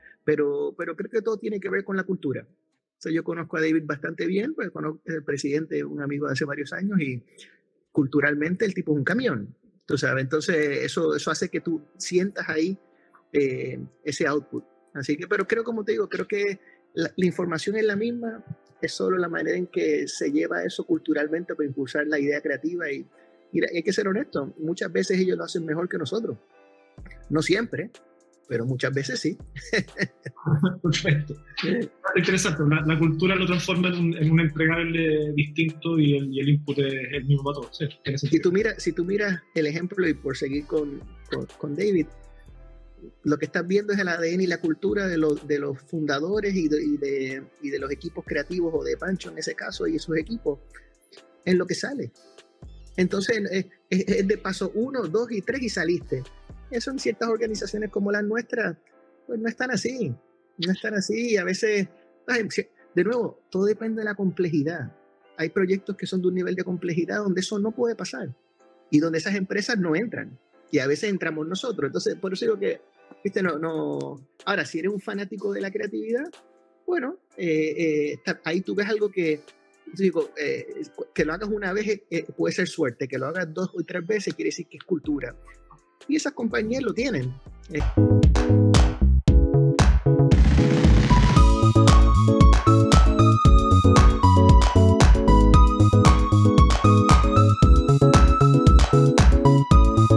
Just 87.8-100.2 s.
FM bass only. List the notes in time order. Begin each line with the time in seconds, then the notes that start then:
87.97 G#2
88.10 G#2
88.23 G#1
88.49 G#2
88.76 G#1
89.02 C2
89.28 C#2
89.54 C#3
89.80 C#2
90.06 C#3
90.19 C#3
90.32 C#2
90.58 C#3
90.84 G#2
91.10 G#1
91.36 A1
91.63 A2
91.76 A2
91.89 A1
92.15 A2
92.41 A1
92.67 A2
92.93 A1
93.19 A2
93.45 F#1
93.71 F#2
93.84 F#2
93.97 F#1
94.23 F#2
94.49 F#1
94.76 F#2
95.02 F#1
95.28 G#1
95.80 G#2
95.93 G#2
96.06 G#1
96.32 G#2
96.58 G#1
96.84 G#2
97.11 G#1
97.36 G#2
97.63 C#2
97.89 C#3
98.02 C#3
98.15 C#2
98.41 C#3
98.67 C#2
98.93 C#3
99.19 C#2
99.45 C#3
99.71 A1
99.97 A2
100.10 A2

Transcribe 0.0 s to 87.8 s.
pero, pero creo que todo tiene que ver con la cultura. O yo conozco a David bastante bien, pues conozco el presidente, un amigo de hace varios años y culturalmente el tipo es un camión, tú sabes, entonces eso, eso hace que tú sientas ahí eh, ese output. Así que, pero creo, como te digo, creo que la, información es la misma, es solo la manera en que se lleva eso culturalmente para impulsar la idea creativa y, hay que ser honesto, muchas veces ellos lo hacen mejor que nosotros. No siempre, pero muchas veces sí. Perfecto. Interesante, la, cultura lo transforma en un, entregable distinto y el, y el, input es el mismo para todos. si, tú miras, si tú miras el ejemplo, y por seguir con, con, con David, lo que estás viendo es el ADN y la cultura de, los, de los fundadores y de, y, de, y de, los equipos creativos o de Pancho en ese caso y sus equipos en lo que sale. Entonces es, de paso uno, dos y tres y saliste. Eso en ciertas organizaciones como las nuestras, pues no están así. No están así. A veces, de nuevo, todo depende de la complejidad. Hay proyectos que son de un nivel de complejidad donde eso no puede pasar y donde esas empresas no entran y a veces entramos nosotros. Entonces, por eso digo que, viste, no, no. Ahora, si eres un fanático de la creatividad, bueno, eh, eh, ahí tú ves algo que, digo, eh, que lo hagas una vez puede ser suerte, que lo hagas dos o tres veces quiere decir que es cultura. Y esas compañías lo tienen.